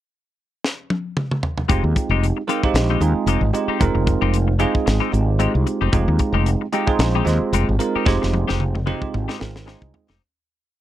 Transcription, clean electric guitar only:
1.69 1.83 G#3 medium
1.69 1.84 C4 medium
1.69 1.83 D#4 medium
1.69 1.83 G4 medium
1.84 muted clean electric guitar stroke medium
1.96 muted clean electric guitar stroke soft
2.11 2.25 G#3 medium
2.11 2.25 C4 medium
2.11 2.25 D#4 medium
2.11 2.25 G4 medium
2.37 muted clean electric guitar stroke soft
2.49 2.63 G#3 medium
2.49 2.63 C4 medium
2.49 2.63 D#4 medium
2.49 2.63 G4 medium
2.64 muted clean electric guitar stroke soft
2.75 muted clean electric guitar stroke soft
2.90 3.01 G#3 medium
2.90 3.01 C4 medium
2.90 3.01 D#4 medium
2.90 3.01 G4 medium
3.02 muted clean electric guitar stroke soft
3.27 3.42 G#3 medium
3.27 3.42 C4 medium
3.27 3.42 D#4 medium
3.27 3.41 G4 medium
3.54 muted clean electric guitar stroke soft
3.68 3.84 C4 soft
3.68 3.83 D#4 medium
3.68 3.83 G4 medium
3.95 muted clean electric guitar stroke soft
4.07 muted clean electric guitar stroke soft
4.22 4.37 G#3 medium
4.22 4.36 C4 medium
4.22 4.36 D#4 medium
4.22 4.36 G4 medium
4.48 muted clean electric guitar stroke soft
4.59 4.74 G#3 medium
4.59 4.74 C4 medium
4.59 4.74 D#4 medium
4.59 4.73 G4 medium
4.74 muted clean electric guitar stroke soft
4.86 muted clean electric guitar stroke soft
5.00 5.12 G#3 medium
5.00 5.12 C4 medium
5.00 5.12 D#4 medium
5.00 5.12 G4 medium
5.39 5.54 G#3 medium
5.39 5.54 C4 medium
5.39 5.53 D#4 medium
5.39 5.53 G4 medium
5.54 muted clean electric guitar stroke medium
5.66 muted clean electric guitar stroke soft
5.81 5.96 C4 medium
5.81 5.96 D#4 medium
5.81 5.96 G4 medium
6.08 muted clean electric guitar stroke soft
6.20 muted clean electric guitar stroke soft
6.34 6.49 G#3 medium
6.34 6.49 C4 medium
6.34 6.49 D#4 medium
6.34 6.49 G4 medium
6.61 muted clean electric guitar stroke soft
6.73 6.88 G#3 medium
6.73 6.88 C4 medium
6.73 6.88 D#4 medium
6.73 6.88 G4 medium
6.89 muted clean electric guitar stroke soft
7.01 muted clean electric guitar stroke soft
7.15 7.26 G#3 medium
7.15 7.26 C4 medium
7.15 7.27 D#4 medium
7.15 7.27 G4 medium
7.54 7.68 G#3 medium
7.54 7.68 C4 medium
7.54 7.68 D#4 medium
7.54 7.67 G4 medium
7.69 muted clean electric guitar stroke soft
7.81 muted clean electric guitar stroke soft
7.96 8.11 C4 soft
7.96 8.10 D#4 medium
7.96 8.10 G4 medium
8.22 muted clean electric guitar stroke medium
8.34 muted clean electric guitar stroke soft
8.48 8.63 G#3 medium
8.48 8.63 C4 medium
8.48 8.63 D#4 medium
8.48 8.63 G4 medium
8.75 muted clean electric guitar stroke soft
8.86 9.01 G#3 medium
8.86 9.01 C4 medium
8.86 9.01 D#4 medium
8.86 9.00 G4 medium
9.02 muted clean electric guitar stroke soft
9.14 muted clean electric guitar stroke soft
9.28 9.39 G#3 medium
9.28 9.39 C4 medium
9.28 9.39 D#4 medium
9.28 9.39 G4 medium
9.67 9.82 G#3 medium
9.67 9.82 C4 medium
9.67 9.82 D#4 medium
9.67 9.81 G4 medium
9.94 muted clean electric guitar stroke soft
10.09 10.21 C4 soft
10.09 10.21 D#4 soft
10.09 10.21 G4 medium

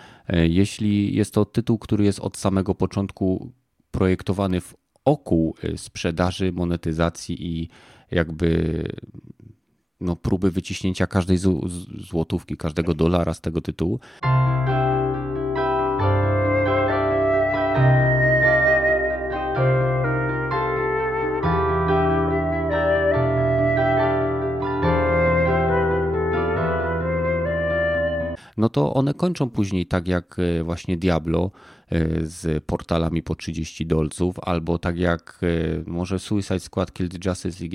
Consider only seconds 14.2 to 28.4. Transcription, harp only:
14.23 17.75 C2 medium
14.23 14.68 C5 medium
14.23 15.99 F5 medium
14.23 15.98 A5 medium
14.23 18.13 C6 loud
14.47 14.90 E4 medium
14.66 15.78 D4 medium
14.66 15.13 G4 medium
14.66 16.66 C5 medium
14.66 15.56 G5 loud
14.71 15.55 E5 medium
14.91 15.34 E4 medium
15.14 15.56 G4 medium
15.35 16.22 E4 medium
15.55 16.65 G4 medium
15.55 17.53 B4 medium
15.55 16.66 E5 medium
15.55 16.64 G5 medium
15.55 17.52 B5 loud
15.79 16.44 D4 medium
15.98 17.81 G2 medium
15.98 16.88 A4 medium
15.98 16.88 D5 medium
15.98 16.87 A5 loud
16.03 16.88 F5 medium
16.23 16.65 E4 medium
16.45 17.52 D4 medium
16.65 17.09 E4 medium
16.65 16.86 G4 medium
16.65 19.32 C5 medium
16.65 17.53 E5 medium
16.65 17.53 G5 medium
16.86 17.32 G4 medium
16.86 17.81 A4 medium
16.86 18.42 F5 medium
16.86 18.01 A5 medium
16.92 17.81 D5 medium
17.10 17.81 E4 medium
17.33 18.65 G4 medium
17.52 17.81 D4 medium
17.52 17.81 B4 medium
17.52 17.81 E5 medium
17.52 17.80 B5 loud
17.57 17.74 G5 medium
17.74 19.55 C2 medium
17.74 19.55 A#4 medium
17.74 19.32 D#5 medium
17.74 19.31 G5 medium
17.74 21.44 A#5 loud
17.99 18.40 F4 medium
18.22 19.32 D#4 medium
18.41 18.87 F4 medium
18.41 21.45 A4 medium
18.41 19.55 D5 medium
18.41 19.98 A5 medium
18.47 19.53 F5 medium
18.66 19.09 G4 medium
18.88 19.55 F4 medium
19.10 19.30 G4 medium
19.30 20.03 D#4 medium
19.30 20.51 G4 medium
19.30 20.50 C5 medium
19.30 21.87 G5 medium
19.36 21.45 D#5 medium
19.55 21.46 C2 medium
19.55 19.80 F4 medium
19.55 21.45 A#4 medium
19.55 23.13 D5 medium
19.55 20.50 F5 medium
19.81 20.28 F4 medium
20.04 21.21 D#4 medium
20.29 20.75 F4 medium
20.51 20.98 G4 medium
20.51 21.45 C5 medium
20.51 21.43 F5 medium
20.51 21.43 A5 medium
20.51 21.45 C6 loud
20.76 21.46 F4 medium
21.00 21.87 G4 medium
21.22 21.47 D#4 medium
21.43 24.81 E2 medium
21.43 21.87 B4 medium
21.43 23.13 F5 medium
21.43 23.12 A5 medium
21.43 24.61 B5 loud
21.69 22.08 E4 medium
21.86 22.94 D4 medium
21.86 22.29 G4 medium
21.86 23.77 B4 medium
21.86 22.71 G5 medium
21.91 22.72 E5 medium
22.09 22.51 E4 soft
22.30 22.72 G4 medium
22.52 23.36 E4 medium
22.70 23.75 G4 medium
22.70 24.87 A#4 medium
22.70 23.78 E5 medium
22.70 23.44 A#5 medium
22.75 23.76 G5 medium
22.95 23.57 D4 soft
23.13 24.87 B2 medium
23.13 23.97 A4 medium
23.13 23.98 D5 medium
23.13 23.99 F5 medium
23.13 23.98 A5 medium
23.37 23.77 E4 soft
23.58 24.60 D4 medium
23.76 24.20 E4 medium
23.76 23.99 G4 medium
23.76 24.61 B4 medium
23.76 24.86 G5 medium
23.81 25.46 E5 medium
23.97 24.40 G4 medium
23.97 24.83 A4 medium
23.97 24.83 D5 medium
23.97 24.62 A5 loud
24.03 24.62 F5 medium
24.21 28.11 E4 medium
24.41 24.87 G4 medium
24.60 24.87 D4 medium
24.60 26.33 B4 medium
24.60 28.36 B5 medium
24.64 24.83 F5 medium
24.64 24.81 A5 medium
24.82 26.56 E2 medium
24.82 26.56 A4 medium
24.82 26.33 D5 medium
24.82 28.36 A5 loud
24.87 26.32 F5 medium
25.06 25.47 F4 medium
25.26 25.67 C4 medium
25.45 25.90 F4 medium
25.45 28.36 G4 medium
25.45 26.56 C5 medium
25.45 26.55 E5 medium
25.45 26.96 G5 medium
25.68 26.12 C4 medium
25.91 26.33 F4 soft
26.13 26.99 C4 medium
26.32 28.19 B3 medium
26.32 26.79 F4 medium
26.32 28.36 B4 medium
26.32 28.36 F5 medium
26.37 28.36 D5 medium
26.56 28.36 E2 medium
26.56 28.36 A4 medium
26.56 28.36 C5 medium
26.56 28.36 E5 medium
26.80 27.23 F4 medium
27.00 27.45 C4 medium
27.25 27.69 F4 medium
27.46 27.93 C4 medium
27.70 28.36 F4 medium
27.94 28.36 C4 medium
28.20 28.36 B3 medium

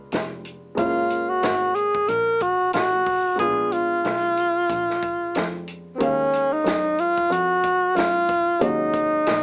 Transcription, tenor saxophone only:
0.79 1.31 F4 medium
1.29 1.76 F#4 medium
1.75 2.10 G#4 medium
2.08 2.43 A#4 loud
2.42 2.73 F#4 medium
2.74 3.35 F#4 medium
3.39 3.74 G#4 medium
3.72 5.68 F4 medium
5.95 6.03 C4 medium
6.01 6.54 C#4 medium
6.53 7.01 D#4 medium
7.00 7.34 F4 loud
7.32 7.98 F#4 loud
7.96 8.61 F4 loud
8.62 9.43 D#4 medium

